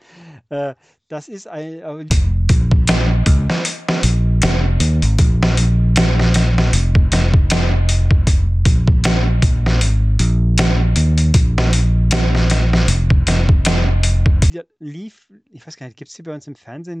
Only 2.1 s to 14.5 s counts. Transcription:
Already playing: F1
2.11 kick, closed hi-hat
2.49 A#1, kick, closed hi-hat
2.71 kick
2.87 snare, closed hi-hat
3.26 C#2, kick, closed hi-hat
3.50 snare
3.65 closed hi-hat
3.88 snare
4.03 A#1, closed hi-hat
4.42 F1, snare, closed hi-hat
4.80 D#2, closed hi-hat
5.02 G#1, closed hi-hat
5.18 A#1, kick, closed hi-hat
5.43 snare
5.57 closed hi-hat
5.96 snare, closed hi-hat
6.19 snare
6.34 snare, closed hi-hat
6.58 snare
6.73 F1, closed hi-hat
6.95 kick
7.12 F1, snare, closed hi-hat
7.34 kick
7.50 snare, closed hi-hat
7.89 closed hi-hat
8.11 kick
8.27 kick, closed hi-hat
8.65 A#1, kick, closed hi-hat
8.87 kick
9.04 snare, closed hi-hat
9.42 A#1, kick, closed hi-hat
9.66 snare
9.81 G#1, closed hi-hat
10.19 A#1, closed hi-hat
10.58 snare, closed hi-hat
10.96 D#2, closed hi-hat
11.18 closed hi-hat
11.34 A#1, kick, closed hi-hat
11.58 snare
11.73 closed hi-hat
12.11 snare, closed hi-hat
12.35 snare
12.50 snare, closed hi-hat
12.73 snare
12.88 F1, closed hi-hat
13.10 kick
13.27 F1, snare, closed hi-hat
13.49 kick
13.65 snare, closed hi-hat
14.03 closed hi-hat
14.26 kick
14.42 kick, closed hi-hat

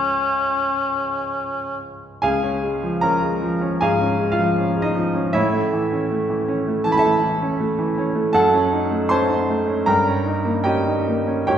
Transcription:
Already playing: C#2 F3 G#3 C#4
2.22 C#2 G#4 F5 G#5
2.43 C#4
2.63 G#3
2.83 F3
3.01 C#4 A#4 A#5
3.22 G#3
3.42 F3
3.61 C#4
3.81 G#2 G#4 F5 G#5
4.01 C#4
4.19 G#3
4.32 F4 F5
4.39 F3
4.58 C#4
4.76 G#3
4.82 D#4 D#5
4.95 F3
5.15 C#4
5.33 A2 E4 C#5 E5
5.53 A3
5.73 E3
5.92 C#4
6.11 A3
6.30 E3
6.48 C#4
6.68 A3
6.84 E3 A5
6.92 B5
6.97 A4 E5 A5
7.05 A3
7.23 E3
7.42 C#4
7.60 A3
7.79 E3
7.98 C#4
8.15 A3
8.33 F#2 A4 F#5 A5
8.54 C#4
8.73 D#4
8.91 A3
9.09 C#4 C5 A5 C6
9.29 D#4
9.48 A3
9.68 C#4
9.86 G2 A#4 G5 A#5
10.07 C#4
10.26 D#4
10.45 A#3
10.64 C#4 G4 D#5 G5
10.87 D#4
11.07 A#3
11.27 C#4
11.47 G#2 G4 C#5 G5

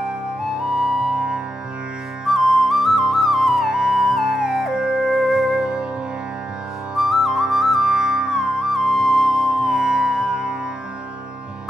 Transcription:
Already playing: C2 G2 C3 G5
0.39 G2 A5
0.59 B5
1.00 C3
1.64 C3
2.26 C2 D6
2.36 C6
2.71 D6
2.85 G2 E6
2.98 C6
3.13 E6
3.22 D6
3.33 C6
3.47 C3 B5
3.58 A5
3.74 B5
4.10 C3
4.17 A5
4.35 G5
4.67 C5
4.72 C2
5.33 G2
5.96 C3
6.47 G2
6.96 D6
7.10 C3 E6
7.26 C6
7.37 D6
7.49 D6
7.62 E6
7.71 C3 D6
8.28 C6
8.35 C2
8.62 D6
8.75 C6
8.98 G2
9.58 C3 C6
9.69 B5
10.19 C3
10.83 C2
11.47 G2

